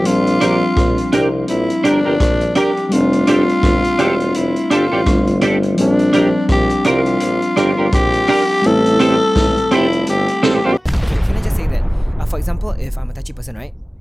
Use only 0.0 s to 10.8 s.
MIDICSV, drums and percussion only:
0, 0, Header, 1, 2, 480
1, 0, Start_track
1, 0, Tempo, 715137
1, 36, Time_signature, 4, 2, 24, 8
1, 7233, End_track
2, 0, Start_track
2, 0, Title_t, "Drums"
2, 36, Note_on_c, 9, 42, 95
2, 103, Note_off_c, 9, 42, 0
2, 182, Note_on_c, 9, 42, 43
2, 249, Note_off_c, 9, 42, 0
2, 277, Note_on_c, 9, 42, 74
2, 344, Note_off_c, 9, 42, 0
2, 516, Note_on_c, 9, 36, 109
2, 517, Note_on_c, 9, 42, 85
2, 519, Note_on_c, 9, 37, 103
2, 583, Note_off_c, 9, 36, 0
2, 584, Note_off_c, 9, 42, 0
2, 586, Note_off_c, 9, 37, 0
2, 658, Note_on_c, 9, 42, 44
2, 725, Note_off_c, 9, 42, 0
2, 756, Note_on_c, 9, 42, 62
2, 823, Note_off_c, 9, 42, 0
2, 993, Note_on_c, 9, 42, 76
2, 1060, Note_off_c, 9, 42, 0
2, 1140, Note_on_c, 9, 42, 46
2, 1207, Note_off_c, 9, 42, 0
2, 1240, Note_on_c, 9, 42, 63
2, 1307, Note_off_c, 9, 42, 0
2, 1478, Note_on_c, 9, 36, 101
2, 1478, Note_on_c, 9, 42, 104
2, 1481, Note_on_c, 9, 37, 102
2, 1545, Note_off_c, 9, 36, 0
2, 1545, Note_off_c, 9, 42, 0
2, 1548, Note_off_c, 9, 37, 0
2, 1618, Note_on_c, 9, 42, 42
2, 1685, Note_off_c, 9, 42, 0
2, 1713, Note_on_c, 9, 42, 77
2, 1780, Note_off_c, 9, 42, 0
2, 1861, Note_on_c, 9, 42, 29
2, 1928, Note_off_c, 9, 42, 0
2, 1957, Note_on_c, 9, 42, 93
2, 2024, Note_off_c, 9, 42, 0
2, 2100, Note_on_c, 9, 42, 40
2, 2167, Note_off_c, 9, 42, 0
2, 2195, Note_on_c, 9, 42, 76
2, 2263, Note_off_c, 9, 42, 0
2, 2344, Note_on_c, 9, 42, 33
2, 2412, Note_off_c, 9, 42, 0
2, 2437, Note_on_c, 9, 36, 99
2, 2439, Note_on_c, 9, 42, 86
2, 2441, Note_on_c, 9, 37, 103
2, 2504, Note_off_c, 9, 36, 0
2, 2506, Note_off_c, 9, 42, 0
2, 2508, Note_off_c, 9, 37, 0
2, 2580, Note_on_c, 9, 42, 44
2, 2647, Note_off_c, 9, 42, 0
2, 2676, Note_on_c, 9, 42, 63
2, 2743, Note_off_c, 9, 42, 0
2, 2820, Note_on_c, 9, 42, 33
2, 2887, Note_off_c, 9, 42, 0
2, 2916, Note_on_c, 9, 42, 78
2, 2983, Note_off_c, 9, 42, 0
2, 3061, Note_on_c, 9, 42, 39
2, 3128, Note_off_c, 9, 42, 0
2, 3160, Note_on_c, 9, 42, 71
2, 3227, Note_off_c, 9, 42, 0
2, 3398, Note_on_c, 9, 42, 94
2, 3399, Note_on_c, 9, 36, 96
2, 3401, Note_on_c, 9, 37, 109
2, 3465, Note_off_c, 9, 42, 0
2, 3466, Note_off_c, 9, 36, 0
2, 3468, Note_off_c, 9, 37, 0
2, 3539, Note_on_c, 9, 42, 45
2, 3606, Note_off_c, 9, 42, 0
2, 3633, Note_on_c, 9, 42, 70
2, 3700, Note_off_c, 9, 42, 0
2, 3779, Note_on_c, 9, 42, 33
2, 3846, Note_off_c, 9, 42, 0
2, 3876, Note_on_c, 9, 42, 92
2, 3943, Note_off_c, 9, 42, 0
2, 4020, Note_on_c, 9, 42, 40
2, 4087, Note_off_c, 9, 42, 0
2, 4116, Note_on_c, 9, 42, 71
2, 4184, Note_off_c, 9, 42, 0
2, 4356, Note_on_c, 9, 36, 103
2, 4356, Note_on_c, 9, 42, 82
2, 4357, Note_on_c, 9, 37, 104
2, 4423, Note_off_c, 9, 36, 0
2, 4423, Note_off_c, 9, 42, 0
2, 4424, Note_off_c, 9, 37, 0
2, 4497, Note_on_c, 9, 42, 43
2, 4564, Note_off_c, 9, 42, 0
2, 4594, Note_on_c, 9, 42, 65
2, 4661, Note_off_c, 9, 42, 0
2, 4738, Note_on_c, 9, 42, 34
2, 4805, Note_off_c, 9, 42, 0
2, 4835, Note_on_c, 9, 42, 90
2, 4902, Note_off_c, 9, 42, 0
2, 4980, Note_on_c, 9, 42, 40
2, 5047, Note_off_c, 9, 42, 0
2, 5080, Note_on_c, 9, 37, 58
2, 5081, Note_on_c, 9, 42, 62
2, 5147, Note_off_c, 9, 37, 0
2, 5148, Note_off_c, 9, 42, 0
2, 5317, Note_on_c, 9, 42, 103
2, 5319, Note_on_c, 9, 36, 103
2, 5320, Note_on_c, 9, 37, 101
2, 5384, Note_off_c, 9, 42, 0
2, 5387, Note_off_c, 9, 36, 0
2, 5387, Note_off_c, 9, 37, 0
2, 5458, Note_on_c, 9, 42, 45
2, 5525, Note_off_c, 9, 42, 0
2, 5553, Note_on_c, 9, 46, 70
2, 5620, Note_off_c, 9, 46, 0
2, 5798, Note_on_c, 9, 42, 100
2, 5865, Note_off_c, 9, 42, 0
2, 5944, Note_on_c, 9, 42, 48
2, 6011, Note_off_c, 9, 42, 0
2, 6040, Note_on_c, 9, 42, 77
2, 6107, Note_off_c, 9, 42, 0
2, 6279, Note_on_c, 9, 36, 100
2, 6281, Note_on_c, 9, 42, 99
2, 6283, Note_on_c, 9, 38, 99
2, 6346, Note_off_c, 9, 36, 0
2, 6348, Note_off_c, 9, 42, 0
2, 6350, Note_off_c, 9, 38, 0
2, 6422, Note_on_c, 9, 42, 43
2, 6489, Note_off_c, 9, 42, 0
2, 6518, Note_on_c, 9, 42, 71
2, 6585, Note_off_c, 9, 42, 0
2, 6662, Note_on_c, 9, 42, 34
2, 6729, Note_off_c, 9, 42, 0
2, 6756, Note_on_c, 9, 42, 90
2, 6823, Note_off_c, 9, 42, 0
2, 6902, Note_on_c, 9, 42, 47
2, 6969, Note_off_c, 9, 42, 0
2, 7003, Note_on_c, 9, 38, 64
2, 7004, Note_on_c, 9, 42, 74
2, 7070, Note_off_c, 9, 38, 0
2, 7071, Note_off_c, 9, 42, 0
2, 7233, End_track
0, 0, End_of_file